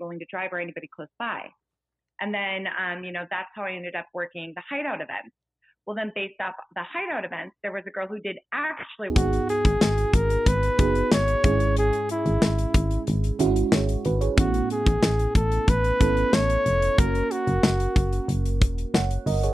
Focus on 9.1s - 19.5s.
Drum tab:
HH |xxxx-xxxxxxx-xxx|xxxx-xxxxxxx-xxx|xxxx-xxxxxxx-xxx|xxxx-xxxxxxx-xox|
SD |----o-------o---|----o-------o---|----o-------o---|----o-------o---|
BD |o--o--o-o-o---o-|------o---------|o--o--o-o-o-----|o-----o---o-----|